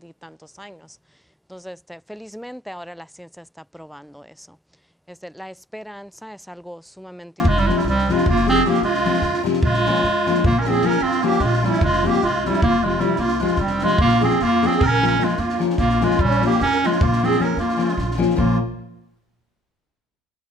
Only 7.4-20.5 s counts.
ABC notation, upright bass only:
X:1
M:11/8
L:1/8
Q:1/4=151
K:Bbm
V:1 name="Upright bass" clef=bass
F,,,2 C,,2 F,,,3 C,,2 F,,2 | B,,,2 F,,2 B,,,3 F,,2 B,,,2 | F,,,2 C,,2 F,,,3 C,,2 F,,,2 | B,,,2 F,,2 B,,,3 F,,2 B,,,2 |
B,,,2 F,,2 B,,,3 F,,2 B,,,2 | B,,, z8 z2 |]